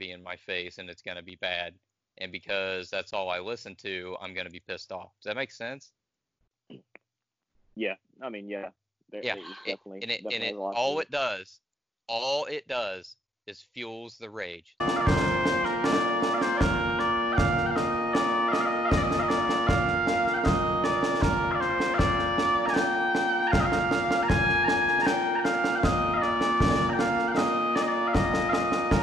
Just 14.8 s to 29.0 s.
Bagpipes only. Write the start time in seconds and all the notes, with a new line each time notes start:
Already playing: A#2 A#3 D5
14.97 F5
15.01 D5
15.06 C5
15.65 A#4
15.84 D5
16.34 F5
16.38 C5 D5
16.57 A#4 D5
16.99 D5
17.33 G5
17.37 F5
17.66 G5
17.71 F5
17.76 D#5
18.14 D5
18.49 D#5 F5
18.61 F5
18.66 D#5
18.85 D#5 F5
18.98 D5
19.03 D#5
19.19 D#5 F5
19.29 D5
19.67 F5
20.34 F5 G5
20.45 D#5
20.84 D5
21.22 A#4
21.51 D5 F5
21.60 C5
21.94 F5
21.98 D5
22.66 G#5 A#5
22.74 G5
23.47 F5 A#5
23.60 D#5
23.65 F5
24.23 A#5
24.28 G#5
24.64 G#5 A#5
25.02 A#5
25.06 G5
25.36 G5 A#5
25.44 F5
25.75 F5 G5
25.84 D#5
26.14 D#5 F5
26.22 D5
26.90 G5 A#5
27.00 F5
27.28 F5 G5
27.37 D#5
27.76 D5
27.82 D#5
27.88 D5
28.08 F5
28.13 D#5
28.49 D#5 F5
28.92 A#4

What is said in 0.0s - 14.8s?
be in my face and it's going to be bad, and because that's all I listen to, I'm going to be pissed off. Does that make sense? Yeah, I mean, yeah, there, yeah, definitely, and it, and it all it does, all it does is fuels the rage.